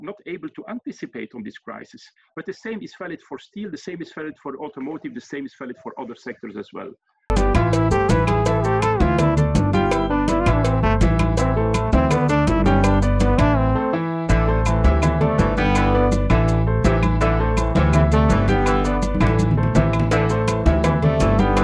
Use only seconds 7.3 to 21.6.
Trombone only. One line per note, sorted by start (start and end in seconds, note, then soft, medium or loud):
7.37 7.55 G4 medium
7.56 7.75 F4 medium
7.74 7.91 E4 loud
7.92 8.11 G4 loud
8.10 8.27 B4 loud
8.28 8.48 G#4 loud
8.47 8.65 A4 medium
8.64 8.84 G4 loud
8.82 9.02 A4 loud
9.00 9.21 F4 loud
9.20 9.37 E4 loud
9.37 9.53 A3 medium
9.55 9.73 D4 medium
9.73 9.93 F4 loud
9.92 10.09 E4 medium
10.10 10.30 D4 loud
10.29 10.42 E4 loud
10.40 10.55 F4 loud
10.53 10.67 D4 medium
10.65 10.82 C4 medium
10.83 10.94 A3 loud
11.38 11.55 C4 medium
11.57 11.77 E3 medium
11.76 11.93 A3 medium
11.94 12.12 C4 loud
12.11 12.29 B3 loud
12.29 12.49 D4 loud
12.48 12.64 E4 loud
12.65 12.85 C#4 medium
12.83 13.01 D4 medium
13.02 13.18 G3 medium
13.21 13.40 B3 loud
13.38 13.59 D4 loud
13.57 13.93 C4 loud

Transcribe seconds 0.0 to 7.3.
not able to anticipate on this crisis. But the same is valid for steel, the same is valid for automotive, the same is valid for other sectors as well.